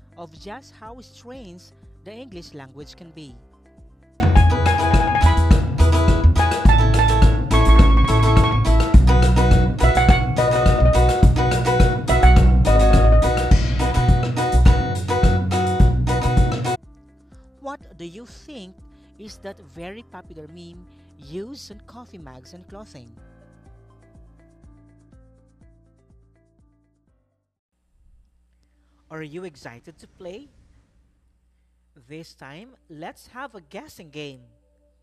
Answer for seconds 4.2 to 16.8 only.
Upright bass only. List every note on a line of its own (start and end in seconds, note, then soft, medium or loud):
4.20 4.34 D#2 medium
4.36 5.10 E2 medium
5.23 5.35 E2 medium
5.37 5.74 E2 medium
5.80 6.17 E2 medium
6.24 6.35 E2 loud
6.36 6.49 E2 medium
6.65 7.39 A1 loud
7.51 7.64 A1 medium
7.67 8.03 A1 medium
8.09 8.46 A1 loud
8.52 8.64 A1 medium
8.66 8.79 A1 medium
8.94 9.68 B1 loud
9.81 9.93 B1 medium
9.95 10.32 B1 medium
10.36 10.74 B1 medium
10.80 10.92 B1 medium
10.95 11.07 B1 medium
11.23 11.97 B1 loud
12.09 12.22 B1 medium
12.23 12.60 B1 medium
12.66 12.92 G#1 medium
12.94 13.20 A1 medium
13.24 13.50 B1 medium
13.51 13.89 B1 medium
13.97 14.45 B2 medium
14.53 14.77 B1 medium
14.80 15.17 F#2 medium
15.23 15.73 F#2 medium
15.80 16.17 B1 medium
16.25 16.74 B2 medium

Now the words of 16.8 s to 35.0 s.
What do you think is that very popular meme used on coffee mugs and clothing? Are you excited to play? This time, let's have a guessing game.